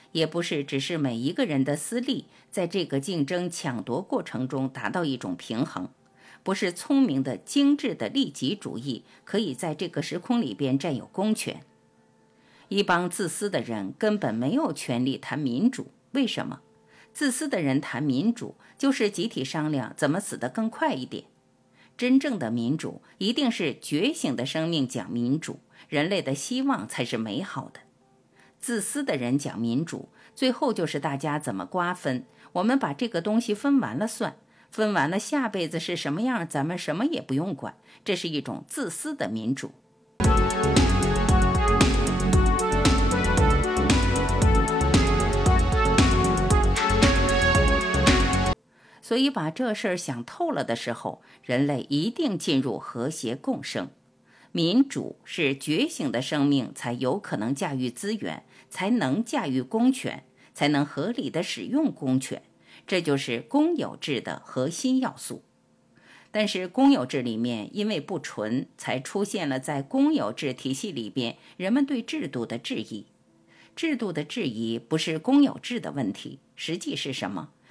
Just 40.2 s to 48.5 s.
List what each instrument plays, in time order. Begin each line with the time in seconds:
Already playing: analog polysynth F#3 A3 C#4 G#4, analog synth pad F#3 A3 F#4 C#5 G#5
40.24 analog synth bass F#1, analog polysynth A4, kick, closed hi-hat
40.37 analog synth bass F#1, closed hi-hat
40.50 analog polysynth F#3 A3 C#4 G#4, closed hi-hat
40.63 analog synth bass C#2, closed hi-hat
40.76 analog synth bass F#1, analog polysynth G#4, kick, snare, closed hi-hat
40.89 analog synth bass F#1, analog polysynth F#3 A3 C#4 G#4, closed hi-hat
41.03 analog synth bass F#1, closed hi-hat
41.16 analog synth bass F#1, closed hi-hat
41.29 analog synth bass F#1, analog polysynth F#3 A3 C#4 F#4 G#4, kick, closed hi-hat
41.42 analog synth bass F#1, closed hi-hat
41.55 analog polysynth G#4, kick, closed hi-hat
41.68 analog synth bass F#1, analog polysynth F#3 A3 C#4 G#4, closed hi-hat
41.81 analog synth bass F#1, kick, snare, closed hi-hat
41.94 analog synth bass F#1, closed hi-hat
42.07 analog synth bass F#1, closed hi-hat
42.20 analog synth bass F#1, analog polysynth F#3 A3 D4 A4, closed hi-hat
42.33 analog synth bass F#1, analog synth pad A3 D4, analog polysynth F#4, kick, closed hi-hat
42.46 analog synth bass F#1, closed hi-hat
42.59 analog polysynth F#3 A3 D4 A4, closed hi-hat
42.72 analog synth bass F#1, closed hi-hat
42.85 analog synth bass F#1, kick, snare, closed hi-hat
42.98 analog synth bass F#1, analog polysynth F#3 A3 D4 A4, closed hi-hat
43.11 analog synth bass F#1, analog polysynth B4, closed hi-hat
43.24 analog synth bass E1, closed hi-hat
43.37 analog synth bass C#2, analog polysynth F#3 A3 D4 A4, kick, closed hi-hat
43.50 analog synth bass C#2, closed hi-hat
43.63 analog polysynth F#4, closed hi-hat
43.76 analog synth bass C#2, analog polysynth F#3 A3 D4 A4, closed hi-hat
43.89 analog synth bass F#1, analog polysynth B4, kick, snare, closed hi-hat
44.03 analog synth bass F#1, closed hi-hat
44.15 analog synth bass F#1, closed hi-hat
44.29 analog synth bass F#1, analog polysynth E3 A3 C#4 F#4, closed hi-hat
44.41 analog synth bass F#1, analog synth pad C#4 F#4, analog polysynth A4, kick, closed hi-hat
44.55 analog synth bass F#1, closed hi-hat
44.68 analog polysynth E3 A3 C#4 F#4, closed hi-hat
44.81 analog synth bass C#2, closed hi-hat
44.93 analog synth bass F#1, analog polysynth G#4, kick, snare, closed hi-hat
45.07 analog synth bass F#1, analog polysynth E3 A3 C#4 F#4, closed hi-hat
45.20 analog synth bass F#1, closed hi-hat
45.33 analog synth bass F#1, closed hi-hat
45.46 analog synth bass F#2, analog polysynth E3 A3 C#4 F#4, kick, closed hi-hat
45.59 analog synth bass E1, closed hi-hat
45.72 analog polysynth A4, kick, closed hi-hat
45.85 analog synth bass F#1, closed hi-hat
45.98 analog synth bass F#1, analog polysynth E3 A3 C#4 F#4, kick, snare, closed hi-hat
46.11 analog synth bass F#1, analog polysynth E3 A3 C#4 F#4, closed hi-hat
46.24 analog synth bass F#1, closed hi-hat
46.37 analog synth bass F#1, closed hi-hat
46.50 analog synth bass F#1, analog synth pad F#3 A3 F#4 G#4 C#5, analog polysynth G#4, kick, closed hi-hat
46.63 analog synth bass F#1, closed hi-hat
46.76 analog polysynth F#3 A3 C#4 G#4 A4, clap, closed hi-hat
46.90 analog synth bass F#1, closed hi-hat
47.02 analog synth bass F#1, analog polysynth C#5, kick, snare, clap, closed hi-hat
47.15 analog synth bass F#1, analog polysynth F#3 A3 C#4 G#4, closed hi-hat
47.28 analog synth bass F#1, analog polysynth C#5, closed hi-hat
47.42 analog synth bass E1, closed hi-hat
47.55 analog synth bass C#2, analog polysynth F#3 A3 C#4 G#4, kick, closed hi-hat
47.68 analog synth bass C#2, closed hi-hat
47.81 closed hi-hat
47.94 analog synth bass C#2, analog polysynth F#3 A3 C#4 G#4, closed hi-hat
48.06 analog synth bass F#1, analog polysynth F#4, kick, snare, clap, closed hi-hat
48.20 analog synth bass F#1, closed hi-hat
48.33 analog synth bass F#1, closed hi-hat
48.46 analog synth bass F#1, analog polysynth F#3 A3 C#4 G#4, closed hi-hat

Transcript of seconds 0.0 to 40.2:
也不是只是每一个人的私利，在这个竞争抢夺过程中达到一种平衡，不是聪明的精致的利己主义可以在这个时空里边占有公权。一帮自私的人根本没有权利谈民主。为什么？自私的人谈民主，就是集体商量怎么死得更快一点。真正的民主一定是觉醒的生命讲民主，人类的希望才是美好的。自私的人讲民主，最后就是大家怎么瓜分，我们把这个东西分完了算，分完了下辈子是什么样，咱们什么也不用管，这是一种自私的民主。